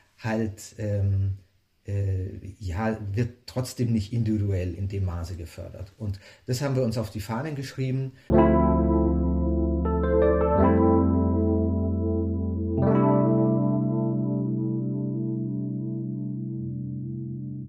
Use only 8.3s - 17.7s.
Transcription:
8.30 10.53 D2 medium
8.30 10.54 F3 medium
8.30 10.55 A3 medium
8.36 10.56 C4 medium
8.36 10.58 E4 medium
9.85 10.02 A4 soft
10.04 10.21 C5 medium
10.22 10.39 D5 medium
10.41 10.76 A4 medium
10.55 12.79 F2 medium
10.55 12.80 G3 medium
10.60 12.82 A3 medium
10.60 12.83 C4 medium
10.64 12.84 E4 medium
12.77 16.54 C3 medium
12.82 16.56 G3 medium
12.86 16.58 A3 medium
12.91 16.60 D4 medium
12.95 16.62 E4 medium

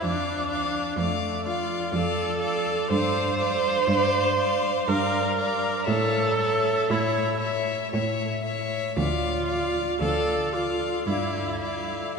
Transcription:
0.01 0.84 F2 medium
0.01 1.01 D4 medium
0.01 0.48 D5 soft
0.01 0.49 F5 soft
0.49 0.95 D5 soft
0.49 0.97 F5 soft
0.96 1.79 F2 medium
0.96 1.47 A3 medium
0.96 1.43 D5 soft
0.96 1.45 F5 soft
1.45 1.96 F4 medium
1.45 1.92 D5 soft
1.45 1.93 F5 soft
1.92 2.76 F2 medium
1.92 2.90 A4 medium
1.92 2.40 D5 soft
1.92 2.41 F5 soft
2.42 2.90 D5 soft
2.42 2.90 F5 soft
2.90 3.74 G2 medium
2.90 4.89 C5 medium
2.90 3.37 D5 soft
2.90 3.39 F5 soft
3.38 3.86 D5 soft
3.38 3.88 F5 soft
3.86 4.73 G2 medium
3.86 4.36 D5 medium
3.90 4.38 F5 soft
4.36 4.86 D5 soft
4.36 4.87 F5 soft
4.87 5.73 G2 medium
4.87 5.87 A#4 medium
4.87 5.35 D5 soft
4.87 5.37 F5 medium
5.38 5.85 D5 soft
5.38 5.85 F5 soft
5.85 6.76 A2 medium
5.85 6.92 A4 medium
5.85 6.36 C#5 medium
5.85 6.36 E5 medium
6.38 6.89 C#5 soft
6.38 6.89 E5 soft
6.90 7.79 A2 medium
6.90 7.42 E4 medium
6.90 7.40 C#5 medium
6.90 7.40 E5 soft
7.40 7.92 C#5 soft
7.40 7.92 E5 soft
7.92 8.83 A2 medium
7.92 8.44 C#5 soft
7.92 8.43 E5 soft
8.44 8.96 C#5 soft
8.44 8.95 E5 soft
8.97 9.86 D2 medium
8.97 9.97 F4 medium
8.97 9.47 D5 soft
8.97 9.47 F5 medium
9.47 9.99 D5 soft
9.47 9.99 F5 soft
10.00 10.92 D2 medium
10.00 10.55 A4 medium
10.00 10.53 D5 soft
10.00 10.52 F5 soft
10.52 11.08 F4 medium
10.52 11.06 D5 soft
10.52 11.05 F5 soft
11.06 12.03 G2 medium
11.06 12.18 E4 medium
11.06 11.61 D5 soft
11.06 11.61 F5 soft
11.62 12.17 D5 soft
11.62 12.17 F5 soft

